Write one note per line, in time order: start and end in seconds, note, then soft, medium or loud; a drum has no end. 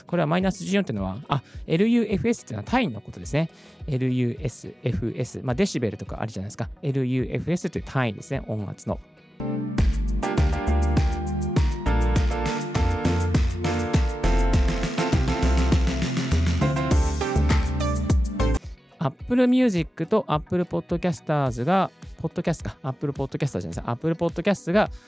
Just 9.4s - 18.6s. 9.40 9.76 C3 medium
9.40 9.76 G3 medium
9.40 9.76 A3 medium
9.40 9.53 C4 medium
9.40 9.53 D4 medium
9.40 9.76 D4 medium
9.40 9.53 G4 medium
9.40 9.53 A4 medium
9.78 10.19 G1 loud
9.78 14.20 D3 medium
9.78 11.84 G3 medium
9.78 11.84 A#3 medium
9.78 11.84 F4 medium
9.78 kick loud
9.78 snare medium
9.78 shaker medium
9.93 shaker medium
10.08 shaker soft
10.23 10.31 A#3 loud
10.23 10.31 D4 medium
10.23 10.31 F4 medium
10.23 10.31 G4 loud
10.23 shaker medium
10.37 10.58 D2 loud
10.37 10.46 A#3 medium
10.37 10.46 D4 medium
10.37 10.46 F4 medium
10.37 10.46 G4 medium
10.37 kick loud
10.37 snare medium
10.37 shaker medium
10.52 11.16 A#3 medium
10.52 11.16 D4 medium
10.52 11.16 F4 medium
10.52 11.16 G4 medium
10.52 shaker medium
10.67 11.48 D2 medium
10.67 10.95 F5 medium
10.67 shaker medium
10.82 shaker medium
10.97 11.52 G5 medium
10.97 kick loud
10.97 snare medium
10.97 shaker medium
11.12 shaker medium
11.27 shaker soft
11.42 shaker medium
11.56 12.12 A#5 medium
11.56 kick loud
11.56 snare medium
11.56 shaker medium
11.71 shaker medium
11.86 12.47 A#1 loud
11.86 12.22 A#3 medium
11.86 14.22 A#3 medium
11.86 12.22 D4 medium
11.86 12.22 F4 medium
11.86 14.22 F4 medium
11.86 12.22 A4 loud
11.86 14.21 A4 medium
11.86 shaker soft
12.01 shaker medium
12.16 kick loud
12.16 snare medium
12.16 closed hi-hat medium
12.16 shaker medium
12.30 12.54 A#3 medium
12.30 12.55 D4 medium
12.30 12.55 F4 medium
12.30 12.55 A4 loud
12.30 shaker medium
12.46 snare medium
12.46 open hi-hat medium
12.46 shaker medium
12.61 shaker medium
12.75 12.95 F2 loud
12.75 13.23 A#3 loud
12.75 13.23 D4 medium
12.75 13.23 F4 medium
12.75 13.23 A4 loud
12.75 kick loud
12.75 snare medium
12.75 clap medium
12.75 closed hi-hat medium
12.75 shaker medium
12.90 shaker medium
13.05 13.86 F2 loud
13.05 snare medium
13.05 open hi-hat medium
13.05 shaker medium
13.20 shaker medium
13.34 kick loud
13.34 snare loud
13.34 closed hi-hat medium
13.34 shaker medium
13.50 shaker medium
13.64 14.24 A#3 medium
13.64 14.24 D4 medium
13.64 14.22 F4 medium
13.64 14.22 A4 medium
13.64 snare loud
13.64 open hi-hat medium
13.64 shaker medium
13.79 shaker medium
13.94 kick loud
13.94 snare loud
13.94 clap medium
13.94 closed hi-hat medium
13.94 shaker medium
14.09 shaker medium
14.23 14.84 F1 loud
14.23 16.88 C3 medium
14.23 16.88 F3 medium
14.23 16.88 A3 medium
14.23 14.83 C4 loud
14.23 14.83 E4 medium
14.23 14.83 F4 medium
14.23 14.83 A4 loud
14.23 16.88 E5 medium
14.23 snare medium
14.23 open hi-hat medium
14.23 shaker soft
14.39 shaker medium
14.53 kick loud
14.53 snare loud
14.53 closed hi-hat medium
14.53 shaker medium
14.68 snare loud
14.68 shaker medium
14.83 snare loud
14.83 open hi-hat medium
14.83 shaker medium
14.98 15.06 C4 loud
14.98 15.06 E4 medium
14.98 15.06 F4 medium
14.98 15.06 A4 loud
14.98 snare loud
14.98 shaker medium
15.13 15.33 C2 loud
15.13 15.21 C4 medium
15.13 15.21 E4 medium
15.13 15.21 F4 medium
15.13 15.21 G4 loud
15.13 kick loud
15.13 snare loud
15.13 clap medium
15.13 closed hi-hat medium
15.13 shaker medium
15.27 15.91 C4 loud
15.27 15.91 E4 medium
15.27 15.91 F4 medium
15.27 15.92 A4 loud
15.27 snare loud
15.27 shaker medium
15.42 16.03 C2 medium
15.42 snare loud
15.42 open hi-hat medium
15.42 shaker medium
15.57 snare loud
15.57 shaker medium
15.72 kick loud
15.72 snare loud
15.72 closed hi-hat medium
15.72 shaker medium
15.87 snare loud
15.87 shaker medium
16.02 snare loud
16.02 open hi-hat medium
16.02 shaker medium
16.17 snare loud
16.17 shaker medium
16.32 16.59 E2 medium
16.32 snare loud
16.32 clap medium
16.32 closed hi-hat medium
16.32 shaker medium
16.47 snare loud
16.47 shaker medium
16.61 16.88 D2 medium
16.61 16.69 C4 loud
16.61 16.69 E4 medium
16.61 16.69 F4 medium
16.61 16.70 C5 loud
16.61 open hi-hat medium
16.61 shaker soft
16.76 16.89 C4 loud
16.76 16.91 E4 medium
16.76 16.91 F4 medium
16.76 16.91 C5 loud
16.76 shaker medium
16.91 17.21 D2 loud
16.91 18.57 C3 medium
16.91 18.57 G3 medium
16.91 17.07 A3 medium
16.91 18.57 A3 medium
16.91 17.07 C4 medium
16.91 17.07 D4 medium
16.91 18.57 D4 medium
16.91 17.07 G4 medium
16.91 17.07 A4 loud
16.91 kick loud
16.91 closed hi-hat medium
16.91 crash loud
16.91 shaker medium
17.06 shaker medium
17.21 17.84 A3 medium
17.21 17.84 C4 medium
17.21 17.85 D4 medium
17.21 17.32 G4 medium
17.21 17.85 G4 medium
17.21 17.85 A4 medium
17.21 open hi-hat medium
17.21 shaker medium
17.36 18.06 D2 medium
17.36 shaker medium
17.50 17.74 A4 medium
17.50 kick loud
17.50 snare loud
17.50 clap loud
17.50 closed hi-hat medium
17.50 shaker medium
17.66 shaker medium
17.80 17.92 D5 medium
17.80 open hi-hat medium
17.80 shaker medium
17.95 shaker medium
18.10 kick loud
18.10 closed hi-hat medium
18.10 shaker loud
18.25 shaker medium
18.39 18.57 A1 loud
18.39 18.47 A3 medium
18.39 18.48 C4 medium
18.39 18.48 D4 medium
18.39 18.48 G4 medium
18.39 18.48 A4 medium
18.39 18.51 C5 medium
18.39 open hi-hat medium
18.39 shaker medium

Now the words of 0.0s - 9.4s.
これはマイナス14っていうのは、あ、LUFS っていうのは単位のことですね。LUS、FS、まあデシベルとかあるじゃないですか。LUFS という単位ですね、音圧の。